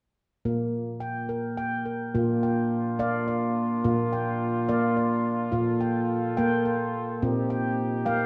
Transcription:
0.45 A#2 A#3
1.00 G5
1.29 A#4
1.57 G5
1.86 A#4
2.13 A#2 A#3 D4 F4
2.43 G5
2.99 A#3 D5 F5
3.28 D5
3.84 A#2 A#3
4.13 G5
4.69 A#3 D5 F5
4.97 D5
5.52 A#2 F4 A4
5.81 G5
6.37 A#3 G5
6.65 G5
7.22 A#2 C4 D#4 G4
7.50 G5
8.06 A#3 F5 G5

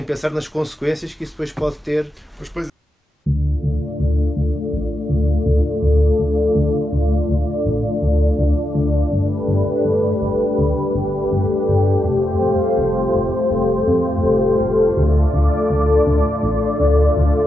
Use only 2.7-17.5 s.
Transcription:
3.26 D2 A3 D4 F4 D5
3.63 D2
3.99 D2
4.36 D2
4.73 A1
5.09 D2
5.46 D2
5.82 D2
6.19 D2
6.55 D2
6.92 D2
7.29 D2
7.65 A1
8.02 D2
8.38 D2
8.75 D2
9.11 G1 A3 G4 B4
9.48 G1
9.85 G1
10.21 G1
10.58 D2
10.95 G1
11.31 G1
11.67 G1
12.04 F1 F4 C5
12.41 F1
12.77 F1
13.14 F1
13.51 F1
13.87 F2
14.24 F1
14.60 F1
14.97 D2 D4 D5
15.33 D2
15.70 D2
16.07 D2
16.43 A1
16.80 D2
17.16 D2

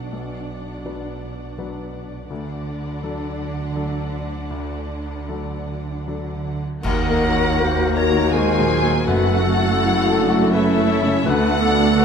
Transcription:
Already playing: B1 B2 F#3 D4 B4 D5 F#5
0.12 B1
0.85 F#3 D4 B4
1.58 F#3 D4 B4
2.30 D2 D3 D4 D5 F#5
3.03 F#3 D4 A4
3.76 F#3 D4 A4
4.51 D2
5.29 F#3 D4 A4
6.07 F#3 D4 A4
6.82 D#2 A#3 D#4 F#4 A#4 F#5, concert bass drum, crash
7.10 A#3
7.24 C#5
7.35 F#4
7.59 A#3 F#4 C5
7.85 A#4
7.96 A#4 C#5 A#5
8.10 F#4
8.32 G#3 A#3 G#4 C5 G#5
8.59 A#2
8.71 F#3
8.83 A#3
9.06 F#1 F#2 A3 E4 F#4 A4 B4 F#5
9.33 A3
9.44 A4
9.57 E4
9.81 E4 F#4
10.07 A4
10.17 D4
10.30 F#4
10.53 C#4 E4 A4 B4 E5
10.78 A3
10.89 C#4 C#5
11.02 C#3
11.25 D2 A3 D4 F#4 A4 B4 F#5
11.50 A3
11.61 B3 A4
11.75 D4
11.98 D4 F#4 B4

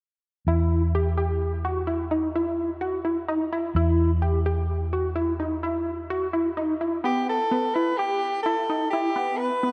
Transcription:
0.47 E2 E4
0.95 G4
1.17 G4
1.65 F#4
1.87 E4
2.11 D#4
2.35 E4
2.81 F#4
3.05 E4
3.28 D#4
3.52 E4
3.75 E2 E4
4.22 G4
4.46 G4
4.93 F#4
5.16 E4
5.40 D#4
5.63 E4
6.10 F#4
6.33 E4
6.57 D#4
6.81 E4
7.04 B3 G4
7.29 A4
7.51 B3
7.74 E4 B4
7.98 G4
8.43 E4 A4
8.70 D#4
8.90 E4 G4
9.16 B3
9.37 B4
9.63 B3

